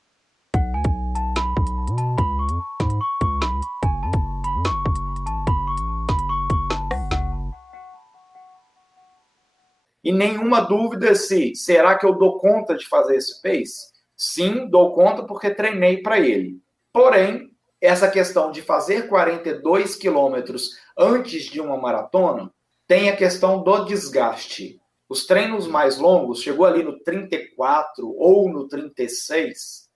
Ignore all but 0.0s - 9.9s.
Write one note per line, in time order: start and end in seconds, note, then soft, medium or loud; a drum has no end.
0.54 0.76 B1 loud
0.54 0.71 F#5 loud
0.54 kick loud
0.54 closed hi-hat medium
0.74 0.84 D2 loud
0.74 1.13 G#5 medium
0.84 1.54 B1 loud
0.84 kick loud
0.84 closed hi-hat medium
1.15 1.33 A5 medium
1.15 closed hi-hat medium
1.36 1.94 B5 medium
1.36 snare loud
1.36 closed hi-hat medium
1.57 1.89 B1 loud
1.57 kick medium
1.67 closed hi-hat medium
1.87 2.17 B2 loud
1.87 closed hi-hat medium
1.98 2.15 A5 medium
1.98 closed hi-hat medium
2.18 2.51 C#2 loud
2.18 2.35 B5 loud
2.18 kick loud
2.18 closed hi-hat medium
2.39 2.78 C#6 medium
2.49 2.59 F2 loud
2.49 closed hi-hat medium
2.80 3.00 G#2 loud
2.80 2.97 B5 medium
2.80 kick loud
2.80 snare medium
2.80 closed hi-hat medium
2.90 closed hi-hat medium
3.01 3.18 C#6 medium
3.21 3.43 C#2 loud
3.21 3.39 C#6 medium
3.21 kick medium
3.21 closed hi-hat medium
3.41 3.53 B1 loud
3.41 3.80 B5 medium
3.41 snare loud
3.52 3.62 C#2 loud
3.63 closed hi-hat medium
3.83 4.05 F#1 loud
3.83 4.00 G#5 loud
3.83 kick loud
3.83 closed hi-hat medium
4.03 4.13 F#2 loud
4.03 4.42 A5 medium
4.13 4.56 F#1 loud
4.13 kick loud
4.13 closed hi-hat medium
4.44 4.62 B5 medium
4.44 closed hi-hat medium
4.55 4.72 F#2 loud
4.65 5.23 C#6 medium
4.65 snare loud
4.65 closed hi-hat medium
4.70 4.85 F#1 loud
4.85 5.28 F#1 loud
4.85 kick medium
4.95 closed hi-hat medium
5.16 closed hi-hat medium
5.26 5.38 A1 loud
5.26 5.44 A5 medium
5.26 closed hi-hat medium
5.37 5.47 F#1 loud
5.47 5.79 F#1 loud
5.47 5.65 B5 medium
5.47 kick loud
5.47 closed hi-hat medium
5.67 6.06 C#6 medium
5.77 6.07 A1 loud
5.77 closed hi-hat medium
6.08 6.48 F#1 loud
6.08 6.26 B5 medium
6.08 kick loud
6.08 snare medium
6.08 closed hi-hat medium
6.19 closed hi-hat medium
6.29 6.47 C#6 loud
6.50 6.92 F#1 loud
6.50 6.67 C#6 medium
6.50 kick medium
6.50 closed hi-hat medium
6.70 6.87 A5 medium
6.70 snare loud
6.91 7.03 C#2 medium
6.91 7.08 F#5 medium
6.91 cross-stick loud
6.91 open hi-hat medium
7.01 7.11 F#1 loud
7.11 7.50 F#1 loud
7.11 7.31 F#5 medium
7.11 snare loud
7.11 floor tom loud